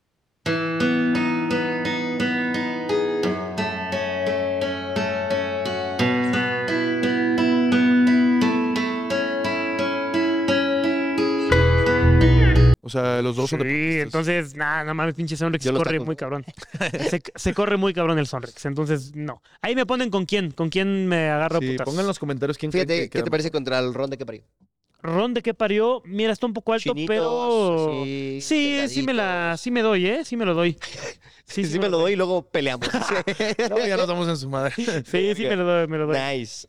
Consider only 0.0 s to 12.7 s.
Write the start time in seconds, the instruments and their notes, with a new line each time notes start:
0.46 steel-string acoustic guitar E3
0.80 steel-string acoustic guitar B3
1.15 steel-string acoustic guitar D#4
1.51 steel-string acoustic guitar B3
1.85 steel-string acoustic guitar D#4
2.20 steel-string acoustic guitar B3
2.54 steel-string acoustic guitar D#4
2.89 steel-string acoustic guitar G#4
3.23 steel-string acoustic guitar F#2
3.58 steel-string acoustic guitar A3
3.92 steel-string acoustic guitar C#4
4.26 steel-string acoustic guitar A3
4.61 steel-string acoustic guitar C#4
4.96 steel-string acoustic guitar A3
5.30 steel-string acoustic guitar C#4
5.65 steel-string acoustic guitar F#4
5.99 steel-string acoustic guitar B2
6.33 steel-string acoustic guitar B3
6.68 steel-string acoustic guitar E4
7.03 steel-string acoustic guitar B3
7.38 steel-string acoustic guitar E4
7.72 steel-string acoustic guitar B3
8.07 steel-string acoustic guitar E4
8.41 steel-string acoustic guitar A3
8.76 steel-string acoustic guitar A3
9.10 steel-string acoustic guitar C#4
9.44 steel-string acoustic guitar E4
9.79 steel-string acoustic guitar C#4
10.14 steel-string acoustic guitar E4
10.48 steel-string acoustic guitar C#4
10.84 steel-string acoustic guitar E4
11.18 steel-string acoustic guitar G#4
11.51 fingered electric bass E1, steel-string acoustic guitar E3 G#4, electric slide guitar B4
11.86 steel-string acoustic guitar B3
12.02 fingered electric bass E1
12.20 fingered electric bass B1, steel-string acoustic guitar D#4
12.55 fingered electric bass B1, steel-string acoustic guitar G#4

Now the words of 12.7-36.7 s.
O sea, los dos son Sí, entonces, nada, no mames, pinche Sonrix Yo los corre muy cabrón. Se, se corre muy cabrón el Sonrix, entonces no. Ahí me ponen con quién, con quién me agarro a Sí, putas. pongan en los comentarios quién Fíjate, que ¿qué te parece contra el ron de que parió? Ron de qué parió, mira, está un poco alto, Chinitos, pero así, sí, sí me la, sí me doy, ¿eh? Sí me lo doy. Sí, sí, me lo doy y luego peleamos. No, ya nos damos en su madre. Sí, sí me lo doy, me lo doy. nice.